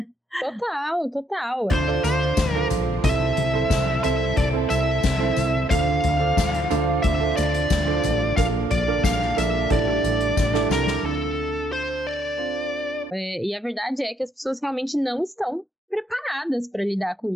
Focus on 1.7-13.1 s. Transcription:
Already playing: string section D3 F3 C4 F4, grand piano D3 D4 F4 A4 C5
1.70 fretless electric bass D2, lead electric guitar C5, kick, closed hi-hat
1.87 grand piano D4 F4 A4 D5
2.04 fretless electric bass D2, lead electric guitar C5, closed hi-hat, tambourine
2.37 fretless electric bass D2, kick, snare, closed hi-hat, tambourine
2.51 grand piano D4 F4 A4 C5, lead electric guitar A#4
2.70 fretless electric bass A#1, closed hi-hat, floor tom, tambourine
3.04 fretless electric bass C2, string section C3 E4 A4, grand piano C3 C4 E4 A4 C5, lead electric guitar E5, kick, closed hi-hat, tambourine
3.37 fretless electric bass C2, closed hi-hat, floor tom
3.54 grand piano C4 E4 A4 C5
3.70 fretless electric bass C2, kick, snare, closed hi-hat, tambourine
4.03 fretless electric bass C2, grand piano C4 E4 A4 C5, lead electric guitar E5, closed hi-hat, tambourine
4.37 fretless electric bass C2, lead electric guitar D5, kick, closed hi-hat
4.53 grand piano C4 E4 A4 C5
4.70 fretless electric bass C2, lead electric guitar E5, closed hi-hat, tambourine
5.03 fretless electric bass C2, kick, snare, closed hi-hat, tambourine
5.20 grand piano C4 E4 A4 C5
5.36 fretless electric bass C2, closed hi-hat, floor tom, tambourine
5.70 fretless electric bass D2, string section D3 F3 F4, grand piano D3 D4 F4 A4 C5, lead electric guitar F5, kick, closed hi-hat, tambourine
6.03 fretless electric bass D2, closed hi-hat, floor tom
6.19 grand piano D4 F4 A4 C5
6.37 fretless electric bass D2, kick, snare, closed hi-hat, tambourine
6.54 closed hi-hat
6.70 fretless electric bass D2, grand piano D4 F4 A4 C5, closed hi-hat, tambourine
7.02 fretless electric bass D2, lead electric guitar E5, kick, closed hi-hat
7.20 grand piano D4 F4 A4 C5
7.37 fretless electric bass D2, lead electric guitar D5, closed hi-hat, tambourine
7.54 closed hi-hat
7.70 fretless electric bass D2, kick, snare, closed hi-hat, tambourine
7.86 grand piano D4 F4 A4 C5
8.04 fretless electric bass A1, closed hi-hat, floor tom, tambourine
8.36 fretless electric bass A#1, grand piano A#2 D4 F4 A4 A#4, string section A#3 D4, lead electric guitar F5, kick, closed hi-hat, tambourine
8.71 fretless electric bass A#1, lead electric guitar D5, closed hi-hat, floor tom, tambourine
8.87 grand piano D4 F4 A4 A#4
9.04 fretless electric bass A#1, lead electric guitar F5, kick, snare, closed hi-hat, tambourine
9.21 snare
9.36 fretless electric bass A#1, grand piano D4 F4 A4 A#4, lead electric guitar E5, closed hi-hat, tambourine
9.70 fretless electric bass A1, grand piano A2 D4 E4 G4 A4, string section G3, lead electric guitar D5, kick, closed hi-hat
9.87 grand piano D4 E4 G4 A4
10.04 fretless electric bass A1, closed hi-hat, tambourine
10.20 closed hi-hat
10.37 fretless electric bass A1, kick, snare, tambourine
10.53 grand piano D4 E4 G4 A4, snare
10.70 fretless electric bass C2, lead electric guitar A#4, snare, tambourine
10.87 snare
11.03 fretless electric bass D2, grand piano D3 C4 D4 F4 A4, lead electric guitar A4
11.72 lead electric guitar C5
12.07 lead electric guitar D5
12.37 grand piano C4 D4 F4 C5

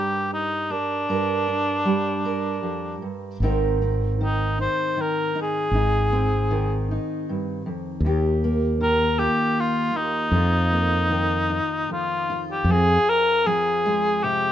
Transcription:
Already playing: steel-string acoustic guitar G2 G3 D4 A#4, cor anglais G4
0.33 cor anglais D#4
0.70 cor anglais D4, steel-string acoustic guitar A#4
1.09 steel-string acoustic guitar G2 A#4
1.48 steel-string acoustic guitar D4
1.85 steel-string acoustic guitar G3
2.25 steel-string acoustic guitar A#4
2.63 steel-string acoustic guitar F2
3.02 steel-string acoustic guitar G2
3.40 fretless electric bass G#1, steel-string acoustic guitar G#2 D#3 C4 D#4
3.44 steel-string acoustic guitar A#4
3.82 steel-string acoustic guitar C4
4.21 steel-string acoustic guitar D#3, cor anglais D#4
4.59 steel-string acoustic guitar D#4, cor anglais C5
4.97 steel-string acoustic guitar D#3
5.01 cor anglais A#4
5.35 steel-string acoustic guitar D#4
5.42 cor anglais G#4
5.71 fretless electric bass G#1, steel-string acoustic guitar G#2 D#4
6.13 steel-string acoustic guitar C4
6.51 steel-string acoustic guitar D#3
6.91 steel-string acoustic guitar D#4
7.29 steel-string acoustic guitar G2
7.66 steel-string acoustic guitar F2
8.00 fretless electric bass D#2
8.05 steel-string acoustic guitar D#2 G4
8.44 steel-string acoustic guitar A#3
8.80 steel-string acoustic guitar D#3, cor anglais A#4
9.19 steel-string acoustic guitar F4, cor anglais G4
9.60 cor anglais F4
9.95 steel-string acoustic guitar D#2, cor anglais D#4
10.31 fretless electric bass F2, steel-string acoustic guitar F2 F4
10.72 steel-string acoustic guitar A#3
11.10 steel-string acoustic guitar D#3
11.50 steel-string acoustic guitar D#4
11.89 steel-string acoustic guitar F2, cor anglais F4
12.30 steel-string acoustic guitar F4
12.51 cor anglais G4
12.64 fretless electric bass F2, steel-string acoustic guitar F2
12.69 steel-string acoustic guitar C4, cor anglais G#4
13.09 cor anglais A#4
13.46 steel-string acoustic guitar F3 C4, cor anglais G#4
13.86 steel-string acoustic guitar G#3
14.23 steel-string acoustic guitar C3, cor anglais G4

